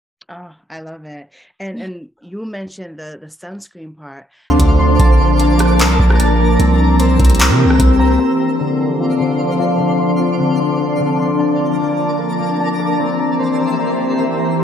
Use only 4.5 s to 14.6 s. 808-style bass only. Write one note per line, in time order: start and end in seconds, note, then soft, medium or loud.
4.59 4.98 D2 loud
5.00 5.81 A#1 loud
5.80 5.99 C2 loud
6.00 6.57 A#1 loud
6.60 7.17 C2 loud
7.19 7.51 C2 loud
7.50 7.66 C3 loud
7.65 7.79 C2 loud
7.79 8.18 C2 loud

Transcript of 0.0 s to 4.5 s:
Oh, I love it. And and you mentioned the the sunscreen part.